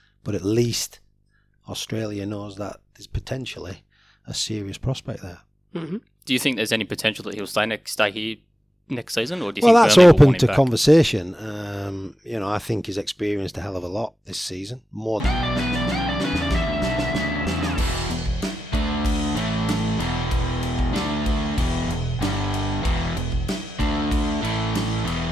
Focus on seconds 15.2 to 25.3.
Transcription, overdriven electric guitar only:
\new Staff \with { instrumentName = "Overdriven electric guitar" } { \clef bass \time 4/4 \key e \minor \tempo 4 = 95 <e, b,>8 <e, b,>8 <e, cis>8 <e, cis>8 <e, d>8 <e, d>8 <e, cis>8 <e, cis>8 | <e, b, e>8 <e, b,>8 r8 <d a d'>4 <a, e a>4 <e, b, e>8~ | <e, b, e>4 <d a d'>4 <e, b, e>8 <e, b,>8 <g, d g>4 | <e, b, e>8 <e, b,>8 r8 <d a d'>4 <a, e a>4 <e, b, e>8 | }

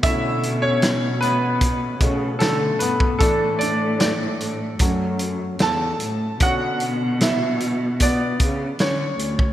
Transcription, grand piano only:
<<
  \new Staff \with { instrumentName = "Grand piano" } { \time 4/4 \key b \minor \tempo 4 = 75 <e' e''>8. <cis' cis''>8. <b b'>4. <a a'>8 <b b'>8 | a'8 <d' d''>8 <d' d''>4 r4 <a' a''>4 | <fis' fis''>4 <e' e''>4 <b d''>4 <cis' cis''>4 | }
  \new Staff \with { instrumentName = "Grand piano" } { \time 4/4 \key b \minor <d a cis'>4. r4 <b, a cis'>8 r4 | <e a d'>4. r8 <fis a cis'>2 | <d b cis'>4. r2 r8 | }
>>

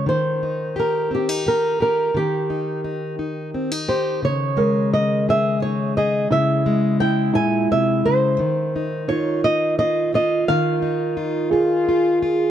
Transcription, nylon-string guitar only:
\new Staff \with { instrumentName = "Nylon-string guitar" } { \time 6/8 \key ees \mixolydian \tempo 4. = 58 c''4 bes'8 g'8 bes'8 bes'8 | g'2~ g'8 c''8 | des''4 ees''8 fes''8 des''8 ees''8 | fes''4 g''8 aes''8 fes''8 c''8~ |
c''4 des''8 ees''8 ees''8 ees''8 | f''2~ f''8 r8 | }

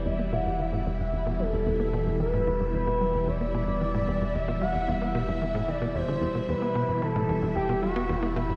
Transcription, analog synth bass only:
\new Staff \with { instrumentName = "Analog synth bass" } { \clef bass \time 4/4 \key e \minor \tempo 4 = 112 e,16 b16 b,16 g,16 e16 a,16 e,16 g,16 e,16 b,16 g16 e,16 e,16 b16 b,16 g,16 | e16 a,16 e,16 g,16 e,16 b,16 g16 e,16 e,16 b16 b,16 g,16 e16 a,16 e,16 g,16 | e,16 b,16 g16 e,16 e,16 b16 b,16 g,16 e16 a,16 e16 b,16 e,16 d16 e,16 b,16 | e,16 b16 b,16 g,16 e16 a,16 e,16 g,16 e,16 b,16 g16 b16 e,16 b16 b,16 g,16 | }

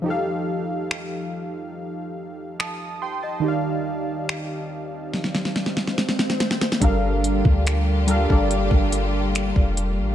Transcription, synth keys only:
\new Staff \with { instrumentName = "Synth keys" } { \time 4/4 \key g \minor \tempo 4 = 71 << { r2. <a'' ees'''>8 <g'' c'''>16 <ees'' a''>16~ | <ees'' a''>16 r2. r8. | r1 | } \\ { <f ees' g' a' f''>1 | <ees ees' g' d'' f''>1 | <g d' a' bes' f''>4~ <g d' a' bes' f''>16 r16 <g d' a' bes' f''>16 <g d' a' bes' d''>4. r8. | } >> }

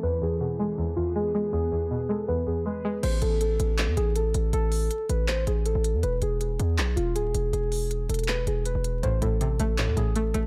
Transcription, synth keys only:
\new Staff \with { instrumentName = "Synth keys" } { \time 4/4 \key a \minor \tempo 4 = 160 b'8 gis'8 gis'4. f'8 gis'4 | gis'4. a'8 b'8 gis'8 b'4 | c''8 a'8 a'4. gis'8 a'4 | a'4. b'8 c''8 gis'8 a'4 |
b'8 gis'8 gis'4. f'8 gis'4 | gis'4. a'8 b'8 gis'8 b'4 | c''8 a'8 a'4. gis'8 a'4 | }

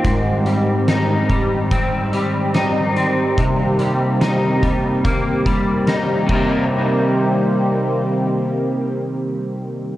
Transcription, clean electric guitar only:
\new Staff \with { instrumentName = "Clean electric guitar" } { \clef bass \time 4/4 \key c \minor \tempo 4 = 72 aes,8 g8 ees'8 g8 c'8 g8 ees'8 c'8 | c8 g8 ees'8 g8 bes8 g8 ees'8 <c g bes ees'>8~ | <c g bes ees'>1 | }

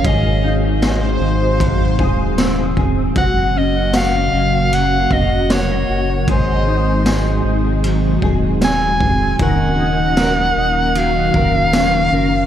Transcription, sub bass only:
\new Staff \with { instrumentName = "Sub bass" } { \clef bass \time 4/4 \key aes \mixolydian \tempo 4 = 77 aes,,4. aes,,4 ees,,4. | ges,,4. ges,,4 f,,4 ges,,8 | aes,,4. aes,,4 ees,,4. | ees,,4. ees,,4 ees,,4 ges,,8 | }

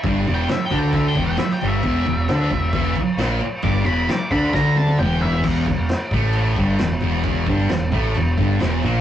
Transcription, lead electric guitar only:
\new Staff \with { instrumentName = "Lead electric guitar" } { \time 4/4 \key e \minor \tempo 4 = 133 \tuplet 3/2 { r4 g''8 e''8 g''8 g''8 e''8 g''8 g''8 e''8 g''8 e''8~ } | e''2~ e''8 r4. | d'''8 b''8 d'''8 b''8 ais''8 a''8 g''8 e''8 | r1 |
r1 | }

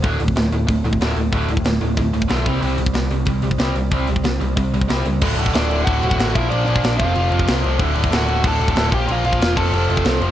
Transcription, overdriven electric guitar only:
\new Staff \with { instrumentName = "Overdriven electric guitar" } { \time 4/4 \key c \lydian \tempo 4 = 186 r1 | r1 | r1 | r1 |
r4 <d' d''>4 <fis' fis''>8. <fis' fis''>8. <e' e''>8 | <d' d''>8 <d' d''>4 <f' f''>2 r8 | r4 <fis' fis''>4 <a' a''>8. <a' a''>8. <g' g''>8 | <f' f''>8 <f' f''>4 <a' a''>2 r8 | }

